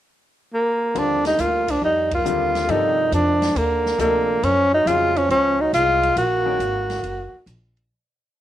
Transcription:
0.54 1.00 A#3 medium
0.94 1.37 D#2 medium
0.94 1.62 D3 soft
0.94 1.26 F3 medium
0.94 1.62 G3 soft
0.94 1.62 C4 soft
0.94 1.62 F4 soft
0.94 1.62 A#4 soft
0.94 ride soft
0.98 1.26 D4 medium
1.25 1.41 G3 medium
1.25 1.42 D#4 medium
1.25 snare soft
1.25 ride soft
1.39 1.81 D2 medium
1.39 1.71 A#3 medium
1.39 1.72 F4 medium
1.39 hi-hat pedal soft
1.39 ride medium
1.68 1.83 F3 medium
1.68 1.83 D4 medium
1.68 kick soft
1.68 ride medium
1.82 2.24 F2 medium
1.82 2.10 G3 medium
1.82 2.11 D#4 medium
2.11 2.70 A#3 medium
2.11 2.72 F4 medium
2.11 kick medium
2.11 ride medium
2.25 2.67 D#2 medium
2.25 2.92 D3 medium
2.25 2.92 G3 soft
2.25 2.92 C4 soft
2.25 2.93 F4 soft
2.25 2.92 A#4 medium
2.25 hi-hat pedal medium
2.55 snare soft
2.55 ride soft
2.68 3.11 G2 medium
2.68 3.36 C3 medium
2.68 3.36 F3 soft
2.68 3.11 G3 medium
2.68 3.35 A#3 soft
2.68 3.36 D#4 soft
2.68 3.13 D#4 medium
2.68 3.36 A4 medium
2.68 ride soft
3.11 3.54 F2 medium
3.11 3.58 F3 medium
3.11 3.59 D4 medium
3.11 hi-hat pedal soft
3.11 ride medium
3.42 snare soft
3.42 ride soft
3.55 3.98 D#2 medium
3.55 4.00 D3 medium
3.55 4.00 A#3 medium
3.55 ride soft
3.86 snare soft
3.98 4.41 D2 medium
3.98 4.42 C3 soft
3.98 4.45 D3 medium
3.98 4.42 F3 soft
3.98 4.42 A#3 soft
3.98 4.46 A#3 medium
3.98 4.43 A4 medium
3.98 4.42 D#5 soft
3.98 hi-hat pedal soft
3.98 ride medium
4.43 4.85 F#2 medium
4.43 4.71 F3 medium
4.43 4.73 C#4 medium
4.43 ride medium
4.72 4.88 F#3 medium
4.72 4.89 D#4 loud
4.86 5.28 F2 medium
4.86 5.13 C#3 soft
4.86 5.13 F#3 soft
4.86 5.17 G#3 medium
4.86 5.13 C4 soft
4.86 5.14 F4 soft
4.86 5.19 F4 medium
4.86 5.14 G#4 soft
4.86 hi-hat pedal medium
4.86 ride medium
5.16 5.30 F3 medium
5.16 5.31 C#4 medium
5.16 ride soft
5.29 5.71 C#2 medium
5.29 5.63 F3 medium
5.29 5.62 C#4 medium
5.29 ride soft
5.61 5.74 F#3 medium
5.61 5.74 D#4 medium
5.73 6.15 C2 medium
5.73 6.14 G#3 medium
5.73 6.14 F4 loud
5.73 hi-hat pedal medium
5.73 ride medium
6.03 ride soft
6.16 6.58 A#1 medium
6.16 7.43 A#3 medium
6.16 7.44 F#4 medium
6.16 ride medium
6.45 6.58 D#3 medium
6.45 6.58 G#3 medium
6.45 6.59 C#4 medium
6.45 6.59 F#4 medium
6.45 6.59 A#4 medium
6.59 7.02 G#1 medium
6.59 hi-hat pedal soft
6.59 ride medium
6.89 snare soft
6.89 ride soft
7.03 7.31 F#1 medium
7.03 ride medium
7.33 muted upright bass stroke soft
7.46 7.89 A#1 medium
7.46 hi-hat pedal soft
7.46 ride medium
7.77 ride soft

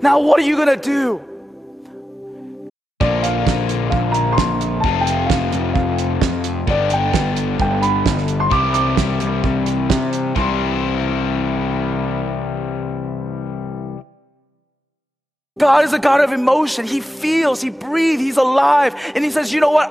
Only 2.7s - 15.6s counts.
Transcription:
3.01 3.42 A#1 medium
3.01 4.82 A#2 medium
3.01 4.82 D3 medium
3.01 4.83 A#3 medium
3.01 4.83 D4 medium
3.01 4.84 F4 medium
3.01 3.24 D5 medium
3.01 kick loud
3.22 3.88 F5 medium
3.22 closed hi-hat medium
3.46 3.88 A#1 medium
3.46 kick loud
3.46 snare medium
3.69 closed hi-hat medium
3.90 4.34 A#1 medium
3.90 4.14 F5 medium
3.90 kick medium
4.12 4.37 A#5 medium
4.12 closed hi-hat medium
4.32 4.82 C6 medium
4.38 4.80 A#1 loud
4.38 kick loud
4.38 snare loud
4.61 closed hi-hat medium
4.80 5.05 A5 medium
4.80 kick medium
4.84 5.26 F1 medium
4.84 6.66 F2 medium
4.84 6.66 C3 medium
4.84 6.67 F3 medium
4.84 6.67 A3 medium
4.84 6.67 C4 medium
4.84 6.68 F4 loud
5.01 5.27 G5 medium
5.07 closed hi-hat medium
5.26 5.50 F1 medium
5.26 5.72 F5 medium
5.26 kick medium
5.30 snare loud
5.52 5.74 F1 medium
5.52 closed hi-hat medium
5.73 6.17 F1 medium
5.73 6.39 F5 medium
5.73 kick loud
5.98 closed hi-hat medium
6.21 6.63 F2 medium
6.21 kick loud
6.21 snare loud
6.44 closed hi-hat medium
6.67 7.10 G1 loud
6.67 8.50 G2 medium
6.67 8.50 D3 medium
6.67 8.51 G3 medium
6.67 8.51 B3 loud
6.67 8.52 D4 loud
6.67 8.53 G4 loud
6.67 6.92 D5 medium
6.67 kick loud
6.90 7.60 G5 medium
6.90 closed hi-hat medium
7.14 7.56 G1 loud
7.14 kick medium
7.14 snare loud
7.37 closed hi-hat medium
7.60 8.02 G1 medium
7.60 7.82 G5 medium
7.60 kick loud
7.82 8.42 B5 medium
7.82 closed hi-hat medium
8.06 8.48 G1 loud
8.06 kick loud
8.06 snare loud
8.18 snare soft
8.28 closed hi-hat medium
8.40 8.52 C6 medium
8.50 8.94 C2 medium
8.50 10.34 C3 medium
8.50 10.34 E3 medium
8.50 10.35 G3 medium
8.50 10.35 E4 medium
8.50 10.36 G4 loud
8.50 8.72 D6 medium
8.50 kick loud
8.73 9.39 D6 medium
8.73 closed hi-hat medium
8.97 9.19 C2 medium
8.97 kick medium
8.97 snare loud
9.20 9.42 C2 medium
9.20 closed hi-hat medium
9.44 9.86 C2 medium
9.44 kick medium
9.66 closed hi-hat medium
9.90 10.32 C3 medium
9.90 kick medium
9.90 snare loud
10.13 closed hi-hat medium
10.35 13.94 C2 medium
10.35 13.96 C3 medium
10.35 13.98 E3 loud
10.35 13.99 G3 medium
10.35 14.00 C4 medium
10.35 13.95 C6 medium
10.35 kick medium
10.39 14.01 E4 loud

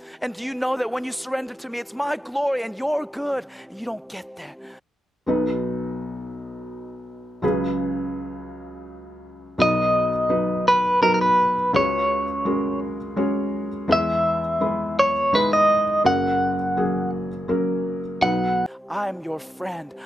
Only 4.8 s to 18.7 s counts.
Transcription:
5.27 7.39 B1 soft
5.27 7.39 B2 soft
5.27 7.38 F#3 soft
5.27 7.39 B3 soft
5.27 7.39 D#4 soft
5.27 7.40 B4 soft
7.42 9.55 C#2 soft
7.42 9.55 C#3 soft
7.42 9.54 F#3 soft
7.42 9.54 C#4 soft
7.42 9.55 G#4 soft
7.42 9.55 B4 medium
9.58 11.70 B1 soft
9.58 11.71 B2 soft
9.58 10.09 F#3 soft
9.58 10.10 B3 soft
9.58 10.10 D#4 soft
9.58 10.10 B4 medium
9.58 10.68 D#5 medium
10.29 10.81 F#3 soft
10.29 10.81 B3 soft
10.29 10.81 D#4 soft
10.29 10.81 B4 soft
10.68 11.01 B4 medium
11.01 11.53 F#3 soft
11.01 11.53 B3 soft
11.01 11.53 D#4 soft
11.01 11.13 A#4 medium
11.01 11.53 B4 medium
11.14 11.21 A#4 soft
11.21 11.71 B4 medium
11.73 13.85 C#2 soft
11.73 13.85 C#3 soft
11.73 12.24 G#3 soft
11.73 12.25 C#4 soft
11.73 12.25 F#4 soft
11.73 12.25 B4 medium
11.73 12.79 C#5 medium
12.45 12.96 G#3 soft
12.45 12.97 C#4 soft
12.45 12.97 F#4 soft
12.45 12.97 A#4 soft
13.16 13.68 G#3 soft
13.16 13.68 C#4 medium
13.16 13.68 F#4 soft
13.16 13.68 C#5 medium
13.88 16.01 E2 soft
13.88 16.01 E3 soft
13.88 14.39 G#3 medium
13.88 14.40 B3 soft
13.88 14.40 E4 soft
13.88 14.40 B4 medium
13.92 14.99 E5 medium
14.60 15.12 G#3 soft
14.60 15.12 B3 soft
14.60 15.12 E4 soft
14.60 15.12 B4 soft
14.99 15.35 C#5 medium
15.33 15.84 G#3 soft
15.33 15.84 D#4 soft
15.33 15.84 E4 soft
15.33 15.84 B4 medium
15.33 15.51 B4 medium
15.53 16.02 D#5 medium
16.04 18.17 F#1 soft
16.04 18.17 F#2 soft
16.04 16.55 F#3 soft
16.04 16.56 A#3 soft
16.04 16.56 C#4 soft
16.04 16.56 A#4 medium
16.04 17.10 F#5 medium
16.77 17.28 F#3 soft
16.77 17.28 A#3 soft
16.77 17.28 C#4 soft
16.77 17.28 G#4 soft
17.48 18.00 F#3 medium
17.48 18.00 A#3 soft
17.48 18.00 C#4 soft
17.48 18.00 A#4 medium
18.21 18.66 B1 soft
18.21 18.66 B2 soft
18.21 18.66 F#3 soft
18.21 18.66 B3 soft
18.21 18.66 D#4 soft
18.21 18.66 B4 medium
18.21 18.66 F#5 medium

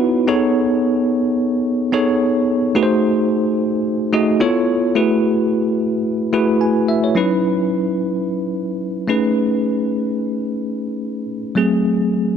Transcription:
0.00 0.27 B3 medium
0.00 0.28 D#4 medium
0.00 0.30 E4 medium
0.00 0.30 F#4 medium
0.00 0.28 B4 loud
0.00 0.29 C#5 loud
0.27 1.16 B3 loud
0.27 1.16 D#4 medium
0.27 1.17 G#4 medium
0.27 1.17 A4 medium
0.27 1.17 C#5 loud
1.93 2.60 B3 medium
1.93 2.60 D#4 medium
1.93 2.60 G#4 medium
1.93 2.60 A4 medium
1.93 2.60 C#5 loud
2.75 3.64 A3 medium
2.75 3.64 D#4 medium
2.75 3.64 F#4 medium
2.75 3.64 G#4 medium
2.75 2.83 B4 medium
2.83 3.68 C5 loud
4.13 4.40 A3 medium
4.13 4.40 D#4 medium
4.13 4.41 F#4 medium
4.13 4.41 G#4 medium
4.13 4.41 D#5 loud
4.40 4.86 B3 loud
4.40 4.86 E4 medium
4.40 4.86 F4 medium
4.40 4.86 A4 medium
4.40 4.86 C#5 loud
4.95 5.84 A3 medium
4.95 5.84 E4 medium
4.95 5.84 F#4 medium
4.95 5.85 G#4 medium
4.95 5.85 B4 medium
6.33 7.00 A3 medium
6.33 7.00 E4 medium
6.33 7.00 F#4 medium
6.33 7.01 G#4 medium
6.33 7.01 B4 loud
6.61 6.87 G#5 medium
6.88 7.03 E5 medium
7.04 7.30 C#5 medium
7.15 9.04 F#3 medium
7.15 9.04 C#4 medium
7.15 9.05 D#4 medium
7.15 9.05 E4 medium
7.15 9.05 B4 medium
9.08 11.24 A3 medium
9.08 11.24 C#4 medium
9.08 11.25 D#4 medium
9.08 11.25 G#4 medium
9.08 11.25 B4 medium
11.55 12.36 F#3 medium
11.55 12.36 A3 medium
11.55 12.36 C4 medium
11.55 12.36 G#4 medium

